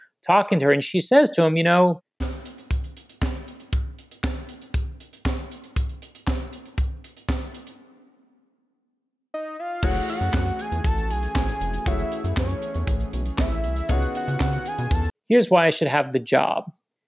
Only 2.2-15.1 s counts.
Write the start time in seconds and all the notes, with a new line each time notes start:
2.20 kick, snare, clap
2.33 closed hi-hat
2.45 closed hi-hat
2.58 closed hi-hat
2.71 kick, closed hi-hat
2.84 closed hi-hat
2.97 closed hi-hat
3.09 closed hi-hat
3.22 kick, snare, clap
3.48 closed hi-hat
3.60 closed hi-hat
3.73 kick, closed hi-hat
3.99 closed hi-hat
4.11 closed hi-hat
4.24 kick, snare, clap
4.49 closed hi-hat
4.62 closed hi-hat
4.74 kick, closed hi-hat
5.00 closed hi-hat
5.13 closed hi-hat
5.25 kick, snare, clap
5.38 closed hi-hat
5.51 closed hi-hat
5.64 closed hi-hat
5.76 kick, closed hi-hat
5.89 closed hi-hat
6.02 closed hi-hat
6.15 closed hi-hat
6.27 kick, snare, clap
6.53 closed hi-hat
6.66 closed hi-hat
6.78 kick, closed hi-hat
7.04 closed hi-hat
7.17 closed hi-hat
7.29 kick, snare, clap
7.54 closed hi-hat
7.67 closed hi-hat
9.34 D#5
9.60 F5
9.82 F#1 E3 A3 C#4 E4 F#4 G#4 C#5 F#5, kick, crash, shaker
9.96 closed hi-hat, shaker
10.08 F#5, closed hi-hat, shaker
10.21 F#2, closed hi-hat, shaker
10.34 F#2, kick, snare, clap, shaker
10.46 closed hi-hat, shaker
10.59 G#5, closed hi-hat
10.72 E2, closed hi-hat, shaker
10.84 A1 A5, kick, closed hi-hat, shaker
10.98 closed hi-hat, shaker
11.10 B1 G#5, closed hi-hat, shaker
11.22 closed hi-hat, shaker
11.35 A1, kick, snare, clap, shaker
11.48 closed hi-hat, shaker
11.61 F1, closed hi-hat
11.73 closed hi-hat, shaker
11.85 F#1 A3 E4 F#4 G#4 C#5 E5, kick, closed hi-hat, shaker
11.99 closed hi-hat, shaker
12.11 closed hi-hat, shaker
12.24 F#2, closed hi-hat, shaker
12.37 F#2 C#5, kick, snare, clap, shaker
12.49 closed hi-hat, shaker
12.62 closed hi-hat
12.74 E2, closed hi-hat, shaker
12.87 A1, kick, closed hi-hat, shaker
13.00 closed hi-hat, shaker
13.13 B1, closed hi-hat, shaker
13.26 closed hi-hat, shaker
13.38 A1 E5, kick, snare, clap, shaker
13.51 closed hi-hat, shaker
13.64 C2, closed hi-hat
13.76 closed hi-hat, shaker
13.89 C#2 D#3 B3 D#4 F4 G#4 C#5 F#5, kick, closed hi-hat, shaker
14.02 closed hi-hat, shaker
14.14 F#5, closed hi-hat, shaker
14.27 C#3, closed hi-hat, shaker
14.40 C#3 F#5, kick, snare, clap, shaker
14.53 closed hi-hat, shaker
14.66 G#5, closed hi-hat
14.78 B2, closed hi-hat, shaker
14.91 E2 A5, kick, closed hi-hat, shaker
15.04 closed hi-hat, shaker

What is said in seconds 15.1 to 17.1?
here's why I should have the job.